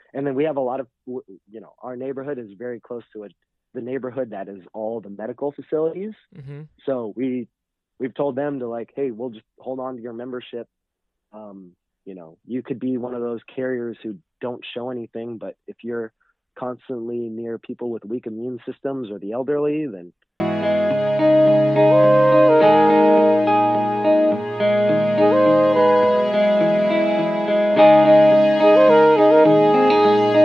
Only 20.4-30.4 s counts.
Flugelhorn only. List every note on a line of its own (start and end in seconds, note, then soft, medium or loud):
20.40 20.57 F#4 medium
21.76 21.93 G#4 medium
21.91 22.51 C5 medium
22.49 22.62 A#4 medium
22.63 23.44 A#4 medium
25.21 25.34 G#4 medium
25.32 25.74 C5 medium
25.75 26.28 B4 medium
28.63 28.78 G#4 medium
28.77 28.91 C5 medium
28.90 29.18 A#4 medium
29.17 29.33 G#4 medium
29.32 29.45 A#4 medium
29.46 30.45 G#4 medium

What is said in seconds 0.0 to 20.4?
And then we have a lot of, you know, our neighborhood is very close to it, the neighborhood that is all the medical facilities. Mm-hmm. So we we've told them to like, hey, we'll just hold on to your membership. Um, you know, you could be one of those carriers who don't show anything, but if you're constantly near people with weak immune systems or the elderly, then